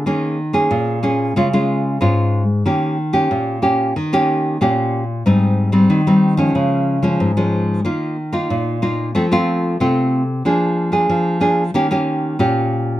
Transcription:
\new Staff \with { instrumentName = "Nylon-string guitar" } { \time 4/4 \key ees \mixolydian \tempo 4 = 92 << { <bes des' aes'>8 r16 <bes des' aes'>8. <bes des' aes'>8 <aes des' f'>16 <aes des' f'>8. <aes des' f'>8. r16 | <bes des' g'>8 r16 <bes des' g'>8. <bes des' g'>8 r16 <bes des' g'>8. <bes des' g'>8. r16 | <g c' ees'>8. <g c' ees'>8 <g c' ees'>8 <f aes des'>4 <f aes des'>8 <f aes des'>8. | <bes ees' f'>8 r16 <bes ees' f'>8. <bes ees' f'>8 <a c' f'>16 <a c' f'>8. <a c' f'>8. r16 |
<bes d' aes'>8. <bes d' aes'>8. <bes d' aes'>16 r16 <bes des' g'>16 <bes des' g'>8. <bes des' g'>4 | } \\ { ees4 bes,4 des4 aes,4 | ees4 bes,4 ees4 bes,4 | aes,4 ees4 des4 aes,4 | ees4 bes,4 f4 c4 |
f4 f4 ees4 bes,4 | } >> }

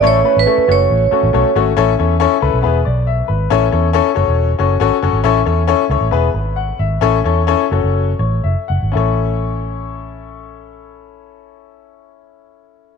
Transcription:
<<
  \new Staff \with { instrumentName = "Vibraphone" } { \time 4/4 \key a \major \tempo 4 = 136 cis''8. b'8. cis''2 r8 | r1 | r1 | r1 |
r1 | r1 | r1 | }
  \new Staff \with { instrumentName = "Upright piano" } { \time 4/4 \key a \major << { r1 | r2 r8 d''8 e''8 b'8~ | b'8 r2. r8 | r2 r8 b'8 fis''8 e''8~ |
e''8 r2 cis''8 e''8 fis''8~ | fis''8 r2. r8 | r1 | } \\ { <a cis' e' a' cis''>8 <a cis' e' a' b'>8 <a cis' e' a' cis''>8 <a cis' fis' a' cis''>4 <a cis' fis' a' cis''>8 <a cis' fis' a' cis''>8 <a cis' fis' a' cis''>8 | <cis' e' a' cis''>8 <cis' e' a' cis''>8 <cis' e' a' cis''>8 <cis' e' a' b'>8 <b e' gis' b'>8 r4. | <cis' e' a' cis''>8 <cis' e' a' cis''>8 <cis' e' a' cis''>8 <cis' fis' a' cis''>4 <cis' fis' a' cis''>8 <cis' fis' a' cis''>8 <cis' fis' a' cis''>8 | <cis' e' a' cis''>8 <cis' e' a' cis''>8 <cis' e' a' cis''>8 <cis' e' a' cis''>8 <b e' gis' b'>8 r4. |
<cis' e' a' cis''>8 <cis' e' a' cis''>8 <cis' e' a' cis''>8 <cis' fis' a' cis''>4 r4. | <cis' e' a' cis''>1~ | <cis' e' a' cis''>1 | } >> }
  \new Staff \with { instrumentName = "Fingered electric bass" } { \clef bass \time 4/4 \key a \major a,,8 r16 a,,16 r8 fis,,8 a,,8 r16 a,,16 b,,16 r16 gis,,8 | a,,8 e,8. r16 cis,16 b,,16 e,,8 b,,4 gis,,8 | a,,8 e,8. r16 fis,,16 e,,8. fis,,8 gis,,16 r16 fis,,16 gis,,16 | a,,8 e,8. r16 cis,16 a,,16 e,,8 gis,,4 gis,,8 |
a,,8 e,8. r16 fis,,16 fis,,8. a,,8 fis,,16 r16 fis,,16 gis,,16 | a,,1~ | a,,1 | }
>>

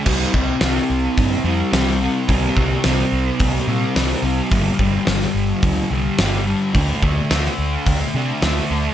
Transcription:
<<
  \new Staff \with { instrumentName = "Distorted electric guitar" } { \clef bass \time 4/4 \key c \mixolydian \tempo 4 = 108 <c g c'>8 <g c'>8 <c g c'>4. <g c'>8 <c g c'>8 <g c'>8 | <c g c'>8 <g c'>8 <c g c'>4. <g c'>8 <c g c'>8 <g c'>8 | <g, d g>8 <d g>8 <g, d g>4. <d g>8 <g, d g>8 <d g>8 | <d a d'>8 <a d'>8 <d a d'>4. <a d'>8 <d a d'>8 <a d'>8 | }
  \new Staff \with { instrumentName = "Fingered electric bass" } { \clef bass \time 4/4 \key c \mixolydian c,8 c,8 c,8 c,8 g,8 f,8 c,4 | c,8 c,8 c,8 c,8 c,8 bes,8 c,8 c,8 | g,,8 g,,8 g,,8 g,,8 d,8 c,8 g,,4 | d,8 d,8 d,8 d,8 d,8 c8 d,8 d,8 | }
  \new DrumStaff \with { instrumentName = "Drums" } \drummode { \time 4/4 <cymc bd>8 bd8 <hho sn>4 <hho bd>4 <hho sn>4 | <hho bd>8 bd8 <hho sn>4 <hho bd>4 <hho sn>4 | <hho bd>8 bd8 <hho sn>16 sn8. <hho bd>4 <hho sn>4 | <hho bd>8 bd8 <hho sn>16 sn8. <hho bd>4 <hho sn>4 | }
>>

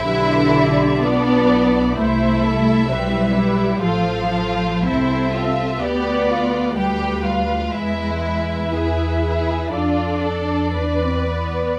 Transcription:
<<
  \new Staff \with { instrumentName = "Violin section" } { \time 4/4 \key e \phrygian \tempo 4 = 62 e''4 d''4 e''2 | f''4 e''4 d''4 g''8 f''8 | e''8 e''4. d''2 | }
  \new Staff \with { instrumentName = "Viola section" } { \time 4/4 \key e \phrygian << { b'8 d''4. c''8 a'8 b'4 | c''4 c''8 e''8 d''4 b'4 | b'2 d''4 d''4 | } \\ { g'4 f'8 e'4. e'8 g'8 | a'4 a'4 b'2 | b'4 gis'8 gis'8 a'8 a'8 b'4 | } >> }
  \new Staff \with { instrumentName = "Violin section" } { \time 4/4 \key e \phrygian e'4 d'4 e'4 c'8 e'8 | f'8 f'8 e'8 f'8 g'8 f'8 g'8 f'8 | e'4 gis'8 gis'8 f'8 a'8 b'4 | }
  \new Staff \with { instrumentName = "Cello section" } { \time 4/4 \key e \phrygian d4 b4 a4 g4 | f4 c'4 b4 g4 | gis4 e'4 d'4~ d'16 c'16 b8 | }
  \new Staff \with { instrumentName = "Double bass section" } { \clef bass \time 4/4 \key e \phrygian b,,2 c,4 b,,4 | a,,4 c,4 d,2 | e,2 f,4 e,4 | }
>>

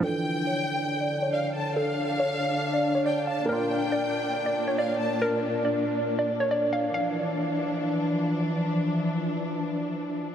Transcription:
<<
  \new Staff \with { instrumentName = "Violin section" } { \time 4/4 \key d \minor \tempo 4 = 139 g''2. f''8 a''8 | f''2. g''8 a''8 | g''2. f''8 a''8 | r1 |
r1 | r1 | }
  \new Staff \with { instrumentName = "Synth pluck" } { \time 4/4 \key d \minor a'4 cis''4~ cis''16 d''8 cis''16 d''4 | a'4 cis''4~ cis''16 d''8 cis''16 d''8 f''8 | bes'4 d''4~ d''16 d''8 cis''16 d''4 | bes'4 d''4~ d''16 d''8 cis''16 d''8 f''8 |
f''2. r4 | r1 | }
  \new Staff \with { instrumentName = "Felt piano" } { \time 4/4 \key d \minor <e f d'>1~ | <e f d'>1 | <bes d' f'>1~ | <bes d' f'>1 |
r1 | r1 | }
  \new Staff \with { instrumentName = "String section" } { \clef bass \time 4/4 \key d \minor << { d'1~ | d'1~ | d'1~ | d'1 |
<e f d'>1~ | <e f d'>1 | } \\ { d1~ | d1 | bes,1~ | bes,1 |
r1 | r1 | } >> }
>>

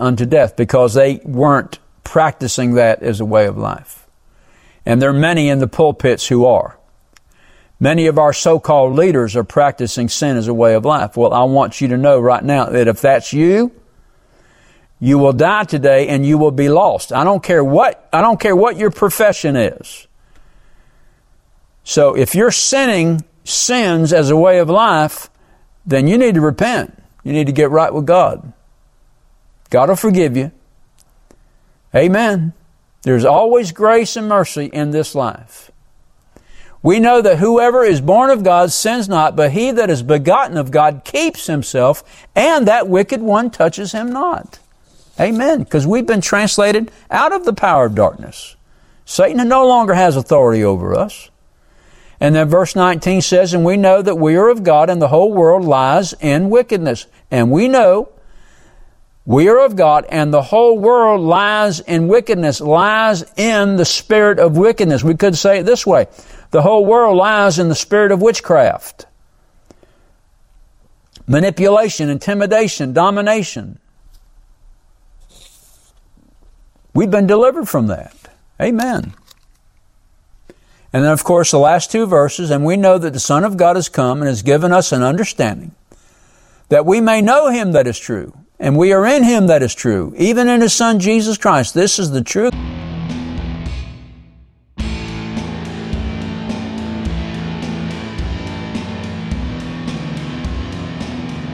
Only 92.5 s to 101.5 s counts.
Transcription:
<<
  \new Staff \with { instrumentName = "Distorted electric guitar" } { \clef bass \time 4/4 \key e \dorian \tempo 4 = 106 <e, b, e>8. <b, e>16 <e, b, e>8 <e, b, e>8 r2 | \key e \mixolydian <a, e a>4. <a, e a>2~ <a, e a>8 | <a, e a>4. <a, e a>2~ <a, e a>8 | <e, b, e>4. <e, b, e>2~ <e, b, e>8 | }
  \new Staff \with { instrumentName = "Fingered electric bass" } { \clef bass \time 4/4 \key e \dorian e,,4 e,,4 r2 | \key e \mixolydian a,,4 e,4 fis,4 fis,8 e,8 | a,,8 e,8 e,4 fis,4 fis,4 | gis,,4 d,4 fis,4 e,8 d,8 | }
  \new DrumStaff \with { instrumentName = "Drums" } \drummode { \time 4/4 <bd tomfh>8 tomfh8 <sn tomfh>8 <bd tomfh>8 <cymc bd>4 r4 | <cymc bd>8 cymr8 <cymr sn>8 cymr8 <bd cymr>8 cymr8 <cymr sn>8 cymr8 | <bd cymr>8 cymr8 <cymr sn>8 cymr8 <bd cymr>8 cymr8 <cymr sn>8 cymr8 | <bd cymr>8 cymr8 <cymr sn>8 cymr8 <bd cymr>8 cymr8 <cymr sn>8 cymr8 | }
>>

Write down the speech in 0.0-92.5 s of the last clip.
unto death because they weren't practicing that as a way of life. And there are many in the pulpits who are. Many of our so-called leaders are practicing sin as a way of life. Well, I want you to know right now that if that's you, you will die today and you will be lost. I don't care what, I don't care what your profession is. So if you're sinning sins as a way of life, then you need to repent. You need to get right with God. God will forgive you. Amen. There's always grace and mercy in this life. We know that whoever is born of God sins not, but he that is begotten of God keeps himself, and that wicked one touches him not. Amen. Because we've been translated out of the power of darkness. Satan no longer has authority over us. And then verse 19 says, And we know that we are of God, and the whole world lies in wickedness. And we know we are of God, and the whole world lies in wickedness, lies in the spirit of wickedness. We could say it this way the whole world lies in the spirit of witchcraft, manipulation, intimidation, domination. We've been delivered from that. Amen. And then, of course, the last two verses, and we know that the Son of God has come and has given us an understanding that we may know Him that is true, and we are in Him that is true, even in His Son Jesus Christ. This is the true